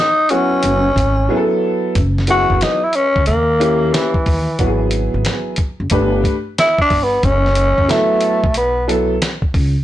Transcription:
0.00 0.32 D#4 loud
0.29 0.81 F#3 medium
0.29 0.81 B3 medium
0.29 1.62 C#4 loud
0.29 0.81 E4 medium
0.29 0.81 F#4 medium
0.29 closed hi-hat medium
0.63 0.94 F#1 loud
0.63 closed hi-hat medium
0.96 1.27 G#1 medium
0.96 kick medium
0.96 closed hi-hat medium
1.29 1.95 F#3 medium
1.29 1.96 B3 medium
1.29 1.96 E4 medium
1.29 1.38 G#4 medium
1.36 1.99 A4 medium
1.95 2.46 F#1 loud
1.95 kick medium
1.95 closed hi-hat medium
2.18 snare soft
2.27 2.78 F#3 medium
2.27 2.78 B3 medium
2.27 2.79 E4 medium
2.27 2.64 F#4 loud
2.27 2.79 G#4 medium
2.27 closed hi-hat medium
2.50 2.61 F#1 medium
2.50 kick medium
2.61 2.85 D#4 loud
2.61 snare loud
2.61 closed hi-hat medium
2.84 2.97 E4 medium
2.93 3.27 C#4 loud
2.93 closed hi-hat medium
3.16 3.27 C#2 medium
3.16 kick medium
3.26 3.90 D#2 medium
3.26 3.95 A#3 medium
3.26 closed hi-hat medium
3.59 4.10 A#3 medium
3.59 4.10 C#4 medium
3.59 4.10 E4 medium
3.59 4.10 G4 medium
3.59 closed hi-hat medium
3.93 4.92 E3 medium
3.93 snare loud
3.93 closed hi-hat medium
4.14 kick medium
4.26 4.46 D#2 medium
4.26 kick loud
4.26 open hi-hat medium
4.59 5.10 G#1 medium
4.59 5.53 F#3 medium
4.59 5.54 B3 medium
4.59 5.54 E4 medium
4.59 4.68 F#4 medium
4.59 kick loud
4.59 closed hi-hat medium
4.66 5.57 G#4 medium
4.91 closed hi-hat medium
5.14 5.25 G#1 medium
5.25 snare loud
5.25 closed hi-hat medium
5.56 kick medium
5.56 closed hi-hat medium
5.80 5.90 F#1 medium
5.90 6.22 G1 loud
5.90 6.33 A3 medium
5.90 6.33 D4 medium
5.90 6.33 G4 medium
5.90 6.33 B4 medium
5.90 kick loud
5.90 closed hi-hat medium
6.24 kick medium
6.24 closed hi-hat medium
6.58 6.79 E4 loud
6.58 snare loud
6.58 closed hi-hat medium
6.79 7.05 D4 loud
6.79 kick medium
6.90 7.21 G1 medium
6.90 kick loud
6.90 open hi-hat medium
7.03 7.26 B3 medium
7.23 7.74 F#1 loud
7.23 7.92 C#4 loud
7.23 kick loud
7.23 closed hi-hat medium
7.46 snare soft
7.55 closed hi-hat medium
7.78 7.89 F#1 medium
7.78 kick medium
7.88 8.39 F#3 medium
7.88 8.56 A3 medium
7.88 8.39 B3 medium
7.88 8.39 E4 medium
7.88 8.39 A4 medium
7.88 snare loud
7.88 closed hi-hat medium
8.21 closed hi-hat medium
8.44 9.17 B1 medium
8.44 kick medium
8.54 8.87 B3 medium
8.54 closed hi-hat medium
8.88 9.14 F#3 medium
8.88 9.14 B3 medium
8.88 9.14 E4 medium
8.88 9.14 A4 medium
8.88 closed hi-hat medium
9.22 snare loud
9.22 closed hi-hat medium
9.42 kick medium
9.54 9.74 C#2 medium
9.54 kick loud
9.54 open hi-hat medium

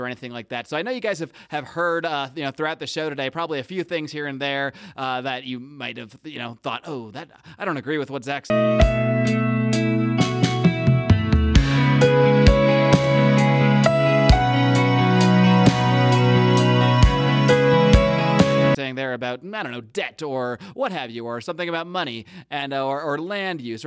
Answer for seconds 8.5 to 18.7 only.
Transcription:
8.50 8.78 B2 medium
8.50 9.24 A3 soft
8.50 9.72 E4 medium
8.50 10.17 F#4 medium
8.50 8.82 D#5 medium
8.79 11.54 B2 medium
8.79 11.05 E5 medium
8.79 kick medium
8.79 closed hi-hat medium
9.25 11.08 A3 soft
9.25 closed hi-hat soft
9.73 10.64 E4 soft
9.73 closed hi-hat medium
10.18 11.64 F#4 soft
10.18 snare soft
10.43 snare soft
10.64 12.46 E4 soft
10.64 high tom medium
10.87 mid tom medium
11.10 11.64 A3 soft
11.10 mid tom medium
11.33 floor tom medium
11.55 12.91 C#3 medium
11.55 14.26 G#3 medium
11.55 18.75 C#4 medium
11.55 14.27 E4 medium
11.55 18.75 B4 medium
11.55 kick medium
11.55 crash medium
11.77 13.15 B3 medium
12.01 12.67 G#4 medium
12.01 12.48 B4 medium
12.01 closed hi-hat soft
12.23 13.59 G#3 medium
12.46 13.82 E4 medium
12.46 12.90 C#5 medium
12.46 kick medium
12.46 closed hi-hat medium
12.69 13.36 G#4 medium
12.92 14.29 C#3 medium
12.92 13.86 C#5 medium
12.92 snare loud
12.92 closed hi-hat medium
13.15 14.53 B3 medium
13.37 14.05 G#4 medium
13.37 closed hi-hat soft
13.61 14.38 G#3 medium
13.83 14.38 E4 medium
13.83 14.32 E5 loud
13.83 closed hi-hat medium
14.06 14.38 G#4 medium
14.29 15.64 B2 medium
14.29 17.00 F#3 medium
14.29 17.00 D#4 medium
14.29 16.54 F#5 medium
14.29 kick loud
14.29 closed hi-hat medium
14.53 15.88 C#4 medium
14.75 15.43 F#4 medium
14.75 closed hi-hat soft
14.98 16.34 F#3 medium
15.21 16.56 D#4 medium
15.21 closed hi-hat medium
15.44 16.11 F#4 medium
15.65 17.02 B2 medium
15.65 snare loud
15.65 closed hi-hat medium
15.89 17.26 C#4 medium
16.12 16.80 F#4 medium
16.12 closed hi-hat soft
16.35 17.12 F#3 medium
16.57 17.12 D#4 medium
16.57 closed hi-hat medium
16.81 17.12 F#4 medium
17.01 18.39 C#3 medium
17.01 18.75 G#3 medium
17.01 18.75 E4 medium
17.01 kick medium
17.01 closed hi-hat medium
17.26 18.62 B3 medium
17.48 18.17 G#4 medium
17.48 17.95 B4 medium
17.48 closed hi-hat soft
17.72 18.75 E3 medium
17.93 18.75 E4 medium
17.93 18.04 C#5 medium
17.93 kick medium
17.93 closed hi-hat medium
18.19 18.75 G#4 medium
18.39 18.75 C#3 medium
18.39 18.75 C#5 medium
18.39 snare loud
18.39 closed hi-hat medium
18.64 18.75 B3 medium

